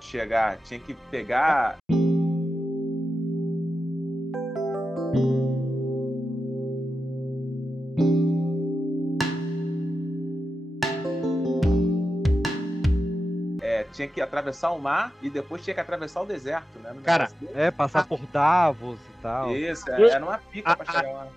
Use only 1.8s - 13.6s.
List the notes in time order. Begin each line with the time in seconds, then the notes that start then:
1.89 E3 A3 C4 G4
4.34 B4 G5
4.56 G4 E5
4.74 D5
4.96 E4 C5
5.13 C3 A3 B3 G4
7.97 E3 C4 D4 G4
9.21 cross-stick
10.83 G4 E5, cross-stick
11.05 E4 C5
11.23 C4 A4
11.45 B3 G4
11.62 F3 A3 D4 G4, kick
12.25 kick
12.45 cross-stick
12.84 kick